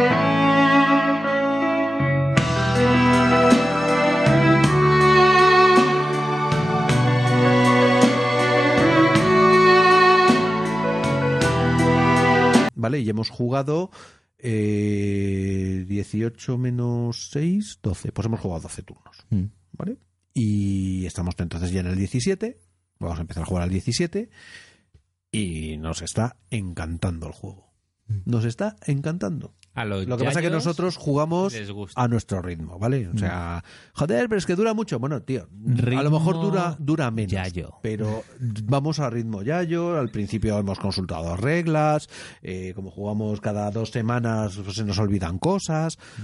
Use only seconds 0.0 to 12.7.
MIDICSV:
0, 0, Header, 1, 7, 480
1, 0, Start_track
1, 0, Tempo, 754717
1, 63, Time_signature, 6, 3, 24, 8
1, 8069, End_track
2, 0, Start_track
2, 0, Title_t, "String section"
2, 0, Program_c, 0, 48
2, 1506, Note_on_c, 0, 71, 68
2, 1506, Note_on_c, 0, 76, 53
2, 1507, Note_on_c, 0, 88, 77
2, 1509, Note_on_c, 0, 79, 58
2, 2935, Note_off_c, 0, 71, 0
2, 2935, Note_off_c, 0, 76, 0
2, 2935, Note_off_c, 0, 88, 0
2, 2936, Note_off_c, 0, 79, 0
2, 2953, Note_on_c, 0, 86, 75
2, 2954, Note_on_c, 0, 78, 70
2, 2956, Note_on_c, 0, 62, 62
2, 2957, Note_on_c, 0, 69, 71
2, 4371, Note_off_c, 0, 86, 0
2, 4373, Note_off_c, 0, 69, 0
2, 4383, Note_on_c, 0, 85, 81
2, 4384, Note_on_c, 0, 71, 78
2, 5797, Note_off_c, 0, 62, 0
2, 5805, Note_off_c, 0, 71, 0
2, 5805, Note_off_c, 0, 85, 0
2, 5816, Note_on_c, 0, 74, 59
2, 5816, Note_on_c, 0, 86, 74
2, 5820, Note_on_c, 0, 69, 68
2, 6515, Note_off_c, 0, 78, 0
2, 6529, Note_off_c, 0, 74, 0
2, 6530, Note_off_c, 0, 86, 0
2, 6542, Note_on_c, 0, 73, 64
2, 6544, Note_on_c, 0, 83, 67
2, 6547, Note_on_c, 0, 76, 57
2, 7244, Note_off_c, 0, 69, 0
2, 7253, Note_off_c, 0, 73, 0
2, 7263, Note_on_c, 0, 71, 60
2, 7270, Note_on_c, 0, 67, 70
2, 8069, Note_off_c, 0, 67, 0
2, 8069, Note_off_c, 0, 71, 0
2, 8069, Note_off_c, 0, 76, 0
2, 8069, Note_off_c, 0, 83, 0
2, 8069, End_track
3, 0, Start_track
3, 0, Title_t, "Steel-string acoustic guitar"
3, 0, Program_c, 1, 25
3, 7261, Note_on_c, 1, 52, 70
3, 7264, Note_on_c, 1, 67, 56
3, 7499, Note_on_c, 1, 64, 54
3, 7733, Note_off_c, 1, 67, 0
3, 7741, Note_on_c, 1, 67, 55
3, 7982, Note_on_c, 1, 59, 67
3, 8069, Note_off_c, 1, 52, 0
3, 8069, Note_off_c, 1, 59, 0
3, 8069, Note_off_c, 1, 64, 0
3, 8069, Note_off_c, 1, 67, 0
3, 8069, End_track
4, 0, Start_track
4, 0, Title_t, "Cello"
4, 0, Program_c, 2, 42
4, 0, Note_on_c, 2, 59, 88
4, 77, Note_on_c, 2, 61, 99
4, 87, Note_off_c, 2, 59, 0
4, 793, Note_off_c, 2, 61, 0
4, 803, Note_on_c, 2, 61, 64
4, 1312, Note_off_c, 2, 61, 0
4, 1777, Note_on_c, 2, 59, 80
4, 2250, Note_on_c, 2, 62, 82
4, 2259, Note_off_c, 2, 59, 0
4, 2723, Note_on_c, 2, 64, 93
4, 2733, Note_off_c, 2, 62, 0
4, 2962, Note_on_c, 2, 66, 117
4, 2971, Note_off_c, 2, 64, 0
4, 4151, Note_off_c, 2, 66, 0
4, 4634, Note_on_c, 2, 59, 84
4, 5113, Note_on_c, 2, 62, 89
4, 5123, Note_off_c, 2, 59, 0
4, 5597, Note_on_c, 2, 64, 100
4, 5606, Note_off_c, 2, 62, 0
4, 5837, Note_on_c, 2, 66, 117
4, 5847, Note_off_c, 2, 64, 0
4, 7028, Note_off_c, 2, 66, 0
4, 7511, Note_on_c, 2, 59, 84
4, 7998, Note_on_c, 2, 62, 79
4, 8008, Note_off_c, 2, 59, 0
4, 8069, Note_off_c, 2, 62, 0
4, 8069, End_track
5, 0, Start_track
5, 0, Title_t, "Clean electric guitar"
5, 0, Program_c, 3, 27
5, 0, Note_on_c, 3, 59, 41
5, 0, Note_on_c, 3, 62, 51
5, 65, Note_off_c, 3, 62, 0
5, 65, Note_on_c, 3, 45, 64
5, 69, Note_on_c, 3, 64, 57
5, 113, Note_off_c, 3, 59, 0
5, 305, Note_on_c, 3, 61, 47
5, 548, Note_off_c, 3, 64, 0
5, 551, Note_on_c, 3, 64, 44
5, 783, Note_off_c, 3, 61, 0
5, 790, Note_on_c, 3, 61, 53
5, 1028, Note_off_c, 3, 64, 0
5, 1030, Note_on_c, 3, 64, 48
5, 1262, Note_off_c, 3, 61, 0
5, 1270, Note_on_c, 3, 61, 39
5, 1505, Note_on_c, 3, 52, 72
5, 1511, Note_off_c, 3, 45, 0
5, 1559, Note_off_c, 3, 61, 0
5, 1630, Note_on_c, 3, 55, 52
5, 1750, Note_on_c, 3, 59, 52
5, 1866, Note_off_c, 3, 64, 0
5, 1868, Note_on_c, 3, 64, 50
5, 1980, Note_off_c, 3, 55, 0
5, 1987, Note_on_c, 3, 55, 51
5, 2099, Note_off_c, 3, 64, 0
5, 2107, Note_on_c, 3, 64, 57
5, 2221, Note_off_c, 3, 52, 0
5, 2229, Note_on_c, 3, 52, 72
5, 2341, Note_off_c, 3, 55, 0
5, 2349, Note_on_c, 3, 55, 51
5, 2457, Note_off_c, 3, 59, 0
5, 2465, Note_on_c, 3, 59, 54
5, 2579, Note_off_c, 3, 64, 0
5, 2586, Note_on_c, 3, 64, 56
5, 2695, Note_off_c, 3, 55, 0
5, 2703, Note_on_c, 3, 55, 45
5, 2819, Note_off_c, 3, 64, 0
5, 2827, Note_on_c, 3, 64, 50
5, 2944, Note_off_c, 3, 52, 0
5, 2946, Note_on_c, 3, 50, 79
5, 2994, Note_off_c, 3, 55, 0
5, 2995, Note_off_c, 3, 59, 0
5, 2997, Note_off_c, 3, 64, 0
5, 3063, Note_on_c, 3, 57, 56
5, 3182, Note_on_c, 3, 62, 51
5, 3305, Note_on_c, 3, 66, 60
5, 3419, Note_off_c, 3, 57, 0
5, 3427, Note_on_c, 3, 57, 58
5, 3546, Note_off_c, 3, 66, 0
5, 3549, Note_on_c, 3, 66, 57
5, 3658, Note_off_c, 3, 50, 0
5, 3661, Note_on_c, 3, 50, 81
5, 3778, Note_off_c, 3, 57, 0
5, 3786, Note_on_c, 3, 57, 56
5, 3898, Note_off_c, 3, 62, 0
5, 3901, Note_on_c, 3, 62, 61
5, 4021, Note_off_c, 3, 66, 0
5, 4023, Note_on_c, 3, 66, 60
5, 4137, Note_off_c, 3, 57, 0
5, 4144, Note_on_c, 3, 57, 58
5, 4256, Note_off_c, 3, 66, 0
5, 4258, Note_on_c, 3, 66, 54
5, 4377, Note_on_c, 3, 47, 76
5, 4431, Note_off_c, 3, 57, 0
5, 4496, Note_off_c, 3, 62, 0
5, 4498, Note_on_c, 3, 62, 64
5, 4612, Note_off_c, 3, 66, 0
5, 4615, Note_on_c, 3, 66, 61
5, 4739, Note_on_c, 3, 73, 64
5, 4758, Note_off_c, 3, 50, 0
5, 4852, Note_off_c, 3, 62, 0
5, 4854, Note_on_c, 3, 62, 58
5, 4968, Note_off_c, 3, 73, 0
5, 4976, Note_on_c, 3, 73, 66
5, 5085, Note_off_c, 3, 47, 0
5, 5093, Note_on_c, 3, 47, 76
5, 5213, Note_off_c, 3, 62, 0
5, 5216, Note_on_c, 3, 62, 55
5, 5324, Note_off_c, 3, 66, 0
5, 5331, Note_on_c, 3, 66, 48
5, 5446, Note_off_c, 3, 73, 0
5, 5454, Note_on_c, 3, 73, 57
5, 5568, Note_off_c, 3, 62, 0
5, 5576, Note_on_c, 3, 62, 46
5, 5692, Note_off_c, 3, 73, 0
5, 5699, Note_on_c, 3, 73, 52
5, 5821, Note_on_c, 3, 57, 81
5, 5863, Note_off_c, 3, 47, 0
5, 5863, Note_off_c, 3, 66, 0
5, 5865, Note_off_c, 3, 62, 0
5, 5867, Note_off_c, 3, 73, 0
5, 5940, Note_on_c, 3, 62, 55
5, 6058, Note_on_c, 3, 66, 59
5, 6176, Note_on_c, 3, 69, 59
5, 6287, Note_off_c, 3, 62, 0
5, 6295, Note_on_c, 3, 62, 54
5, 6411, Note_off_c, 3, 69, 0
5, 6419, Note_on_c, 3, 69, 59
5, 6528, Note_off_c, 3, 57, 0
5, 6536, Note_on_c, 3, 57, 74
5, 6585, Note_off_c, 3, 62, 0
5, 6586, Note_off_c, 3, 66, 0
5, 6587, Note_off_c, 3, 69, 0
5, 6653, Note_on_c, 3, 61, 54
5, 6773, Note_on_c, 3, 64, 57
5, 6894, Note_on_c, 3, 71, 49
5, 7007, Note_off_c, 3, 61, 0
5, 7015, Note_on_c, 3, 61, 52
5, 7132, Note_off_c, 3, 71, 0
5, 7135, Note_on_c, 3, 71, 49
5, 7252, Note_off_c, 3, 57, 0
5, 7254, Note_on_c, 3, 52, 70
5, 7305, Note_off_c, 3, 61, 0
5, 7381, Note_on_c, 3, 59, 56
5, 7497, Note_off_c, 3, 64, 0
5, 7500, Note_on_c, 3, 64, 53
5, 7616, Note_off_c, 3, 71, 0
5, 7618, Note_on_c, 3, 67, 60
5, 7732, Note_off_c, 3, 59, 0
5, 7740, Note_on_c, 3, 59, 55
5, 7849, Note_off_c, 3, 67, 0
5, 7857, Note_on_c, 3, 67, 56
5, 7972, Note_off_c, 3, 52, 0
5, 7979, Note_on_c, 3, 52, 79
5, 8069, Note_off_c, 3, 52, 0
5, 8069, Note_off_c, 3, 59, 0
5, 8069, Note_off_c, 3, 64, 0
5, 8069, Note_off_c, 3, 67, 0
5, 8069, End_track
6, 0, Start_track
6, 0, Title_t, "Fingered electric bass"
6, 0, Program_c, 4, 33
6, 64, Note_on_c, 4, 33, 70
6, 1244, Note_off_c, 4, 33, 0
6, 1269, Note_on_c, 4, 30, 54
6, 1496, Note_off_c, 4, 30, 0
6, 1509, Note_on_c, 4, 28, 76
6, 2686, Note_off_c, 4, 28, 0
6, 2712, Note_on_c, 4, 37, 68
6, 2937, Note_off_c, 4, 37, 0
6, 2951, Note_on_c, 4, 38, 80
6, 4120, Note_off_c, 4, 38, 0
6, 4146, Note_on_c, 4, 33, 65
6, 4370, Note_off_c, 4, 33, 0
6, 4383, Note_on_c, 4, 35, 87
6, 5554, Note_off_c, 4, 35, 0
6, 5582, Note_on_c, 4, 31, 63
6, 5806, Note_off_c, 4, 31, 0
6, 5822, Note_on_c, 4, 33, 89
6, 6514, Note_off_c, 4, 33, 0
6, 6540, Note_on_c, 4, 33, 83
6, 6994, Note_off_c, 4, 33, 0
6, 7021, Note_on_c, 4, 30, 64
6, 7246, Note_off_c, 4, 30, 0
6, 7260, Note_on_c, 4, 28, 76
6, 8069, Note_off_c, 4, 28, 0
6, 8069, End_track
7, 0, Start_track
7, 0, Title_t, "Drums"
7, 1510, Note_on_c, 9, 36, 96
7, 1510, Note_on_c, 9, 49, 86
7, 1574, Note_off_c, 9, 36, 0
7, 1574, Note_off_c, 9, 49, 0
7, 1751, Note_on_c, 9, 42, 39
7, 1815, Note_off_c, 9, 42, 0
7, 1992, Note_on_c, 9, 42, 50
7, 2056, Note_off_c, 9, 42, 0
7, 2229, Note_on_c, 9, 42, 77
7, 2239, Note_on_c, 9, 38, 91
7, 2292, Note_off_c, 9, 42, 0
7, 2302, Note_off_c, 9, 38, 0
7, 2468, Note_on_c, 9, 42, 43
7, 2532, Note_off_c, 9, 42, 0
7, 2711, Note_on_c, 9, 42, 45
7, 2712, Note_on_c, 9, 36, 87
7, 2775, Note_off_c, 9, 36, 0
7, 2775, Note_off_c, 9, 42, 0
7, 2949, Note_on_c, 9, 42, 87
7, 2950, Note_on_c, 9, 36, 96
7, 3012, Note_off_c, 9, 42, 0
7, 3014, Note_off_c, 9, 36, 0
7, 3185, Note_on_c, 9, 42, 41
7, 3249, Note_off_c, 9, 42, 0
7, 3425, Note_on_c, 9, 42, 47
7, 3489, Note_off_c, 9, 42, 0
7, 3662, Note_on_c, 9, 42, 78
7, 3672, Note_on_c, 9, 38, 97
7, 3726, Note_off_c, 9, 42, 0
7, 3735, Note_off_c, 9, 38, 0
7, 3899, Note_on_c, 9, 42, 44
7, 3963, Note_off_c, 9, 42, 0
7, 4145, Note_on_c, 9, 36, 85
7, 4148, Note_on_c, 9, 42, 45
7, 4209, Note_off_c, 9, 36, 0
7, 4212, Note_off_c, 9, 42, 0
7, 4384, Note_on_c, 9, 36, 103
7, 4386, Note_on_c, 9, 42, 87
7, 4448, Note_off_c, 9, 36, 0
7, 4450, Note_off_c, 9, 42, 0
7, 4623, Note_on_c, 9, 42, 40
7, 4687, Note_off_c, 9, 42, 0
7, 4863, Note_on_c, 9, 42, 44
7, 4926, Note_off_c, 9, 42, 0
7, 5097, Note_on_c, 9, 42, 81
7, 5107, Note_on_c, 9, 38, 88
7, 5161, Note_off_c, 9, 42, 0
7, 5171, Note_off_c, 9, 38, 0
7, 5337, Note_on_c, 9, 42, 42
7, 5348, Note_on_c, 9, 38, 29
7, 5400, Note_off_c, 9, 42, 0
7, 5411, Note_off_c, 9, 38, 0
7, 5581, Note_on_c, 9, 36, 88
7, 5584, Note_on_c, 9, 42, 45
7, 5645, Note_off_c, 9, 36, 0
7, 5647, Note_off_c, 9, 42, 0
7, 5821, Note_on_c, 9, 36, 96
7, 5823, Note_on_c, 9, 42, 88
7, 5884, Note_off_c, 9, 36, 0
7, 5887, Note_off_c, 9, 42, 0
7, 6061, Note_on_c, 9, 42, 40
7, 6124, Note_off_c, 9, 42, 0
7, 6301, Note_on_c, 9, 42, 47
7, 6365, Note_off_c, 9, 42, 0
7, 6537, Note_on_c, 9, 42, 81
7, 6547, Note_on_c, 9, 38, 92
7, 6600, Note_off_c, 9, 42, 0
7, 6610, Note_off_c, 9, 38, 0
7, 6776, Note_on_c, 9, 42, 41
7, 6840, Note_off_c, 9, 42, 0
7, 7020, Note_on_c, 9, 36, 82
7, 7022, Note_on_c, 9, 42, 47
7, 7084, Note_off_c, 9, 36, 0
7, 7085, Note_off_c, 9, 42, 0
7, 7260, Note_on_c, 9, 36, 97
7, 7260, Note_on_c, 9, 42, 96
7, 7323, Note_off_c, 9, 36, 0
7, 7323, Note_off_c, 9, 42, 0
7, 7495, Note_on_c, 9, 42, 44
7, 7559, Note_off_c, 9, 42, 0
7, 7736, Note_on_c, 9, 42, 45
7, 7800, Note_off_c, 9, 42, 0
7, 7972, Note_on_c, 9, 42, 91
7, 7982, Note_on_c, 9, 38, 91
7, 8036, Note_off_c, 9, 42, 0
7, 8045, Note_off_c, 9, 38, 0
7, 8069, End_track
0, 0, End_of_file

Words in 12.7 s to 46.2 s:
¿vale? Y hemos jugado. eh, 18 menos 6, 12. Pues hemos jugado 12 turnos, Mm. ¿vale? Y estamos entonces ya en el 17. Vamos a empezar a jugar al 17. Y nos está encantando el juego. nos está encantando. A los Lo que pasa es que nosotros jugamos a nuestro ritmo, ¿vale? O sea, joder, pero es que dura mucho. Bueno, tío, a Ritmo lo mejor dura, dura menos. yayo. Pero vamos a ritmo yayo. Al principio hemos consultado reglas. eh, como jugamos cada dos semanas, pues se nos olvidan cosas.